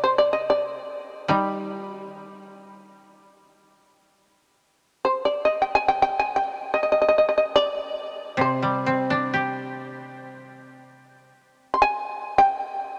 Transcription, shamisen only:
0.04 0.18 C5 medium
0.18 0.32 D5 medium
0.33 0.48 D#5 medium
0.50 1.27 D5 medium
1.29 1.64 D#4 medium
1.64 1.78 E4 medium
1.78 1.92 F4 medium
1.92 2.05 F#4 medium
2.05 3.65 G4 medium
5.05 5.25 C5 medium
5.25 5.43 D5 medium
5.45 5.60 D#5 medium
5.62 5.75 G5 medium
5.75 5.88 G#5 medium
5.88 6.01 G5 medium
6.02 6.17 G5 medium
6.19 6.35 G#5 medium
6.36 6.72 G5 medium
6.74 6.82 D#5 medium
6.83 6.91 D#5 medium
6.92 7.00 D#5 medium
7.02 7.07 D#5 medium
7.08 7.17 D#5 medium
7.18 7.27 D#5 medium
7.29 7.36 D#5 medium
7.38 7.46 D#5 medium
7.56 8.35 D5 medium
8.41 10.16 C5 medium
11.74 11.81 C6 medium
11.82 12.33 G#5 medium
12.38 12.99 G5 medium

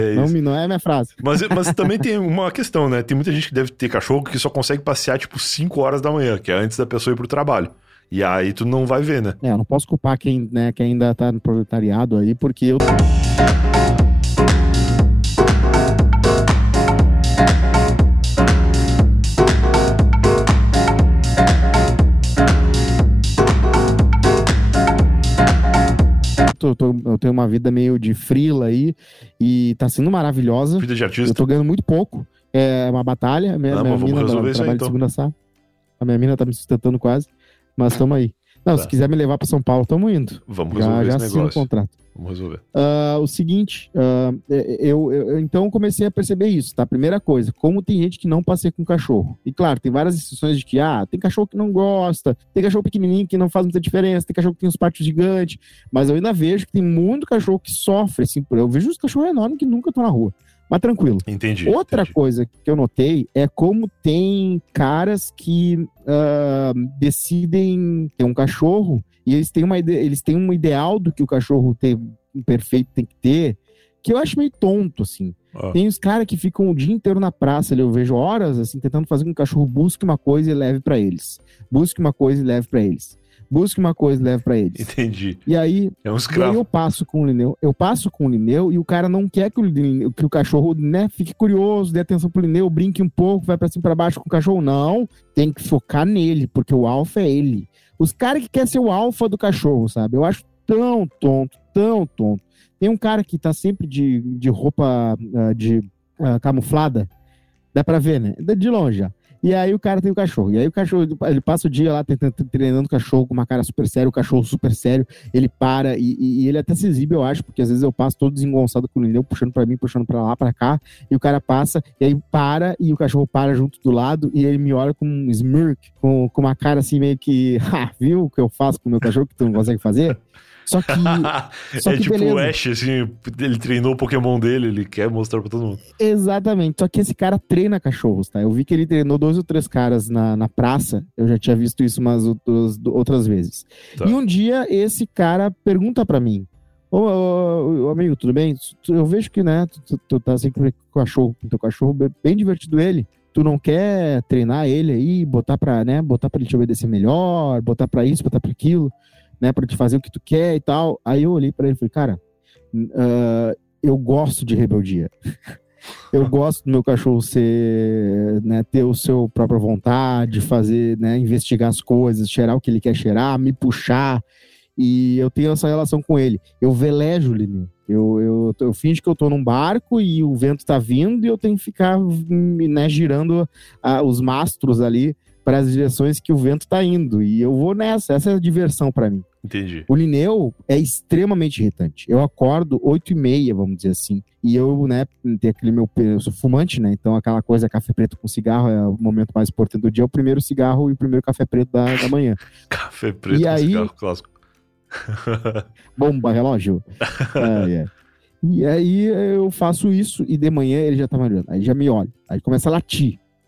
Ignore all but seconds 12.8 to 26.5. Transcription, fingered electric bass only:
12.88 12.97 G#1 loud
13.24 13.35 A#1 medium
13.38 13.46 A#1 medium
13.73 13.85 A#1 loud
13.88 13.96 A#1 loud
13.99 14.24 D#2 medium
14.24 14.35 A#1 medium
14.38 14.47 A#1 loud
14.49 14.69 D#2 loud
14.74 14.85 A#1 medium
14.88 14.97 A#1 loud
15.24 15.35 G#1 medium
15.38 15.47 G#1 medium
15.49 15.60 G#2 loud
15.74 15.85 G#1 loud
15.88 15.97 G#1 loud
16.24 16.35 G#1 loud
16.38 16.46 G#1 loud
16.74 16.85 G#1 medium
16.88 16.97 G#1 loud
16.99 17.19 D#2 loud
17.24 17.35 A#1 medium
17.38 17.47 A#1 medium
17.74 17.85 A#1 loud
17.88 17.97 A#1 loud
18.23 18.35 A#1 medium
18.38 18.46 A#1 medium
18.49 18.69 D#2 loud
18.74 18.85 A#1 medium
18.87 18.96 A#1 loud
18.99 19.19 G#2 loud
19.23 19.35 G#1 medium
19.38 19.46 G#1 medium
19.49 19.60 G#2 loud
19.73 19.85 G#1 loud
19.88 19.96 G#1 loud
19.99 20.25 G#2 medium
20.24 20.35 G#1 medium
20.37 20.46 G#1 medium
20.49 20.69 G#2 loud
20.74 20.85 G#1 medium
20.88 20.96 G#1 medium
20.99 21.19 D#2 loud
21.23 21.35 A#1 medium
21.38 21.47 A#1 medium
21.49 21.60 D#2 loud
21.74 21.85 A#1 loud
21.88 21.97 A#1 loud
22.23 22.35 A#1 loud
22.38 22.46 A#1 medium
22.74 22.85 A#1 medium
22.88 22.97 A#1 loud
22.99 23.19 G#2 loud
23.24 23.35 G#1 medium
23.38 23.47 G#1 medium
23.49 23.60 G#2 loud
23.74 23.85 G#1 loud
23.88 23.97 G#1 loud
24.24 24.35 G#1 loud
24.38 24.47 G#1 medium
24.49 24.69 G#2 loud
24.74 24.85 G#1 medium
24.88 24.97 G#1 loud
24.99 25.19 D#2 loud
25.24 25.35 A#1 medium
25.38 25.47 A#1 medium
25.74 25.85 A#1 loud
25.88 25.97 A#1 loud
25.99 26.24 D#2 medium
26.24 26.35 A#1 loud
26.38 26.47 A#1 loud
26.49 26.53 D#2 loud

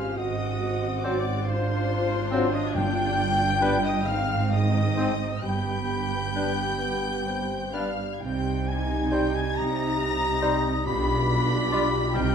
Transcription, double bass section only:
0.00 0.18 G#1 medium
0.19 2.71 G#1 medium
2.76 4.04 G1 loud
4.07 5.44 G#1 medium
5.44 7.97 G1 medium
8.22 9.41 C2 medium
9.57 10.71 C2 medium
10.87 12.01 B1 medium
12.17 12.35 C2 loud

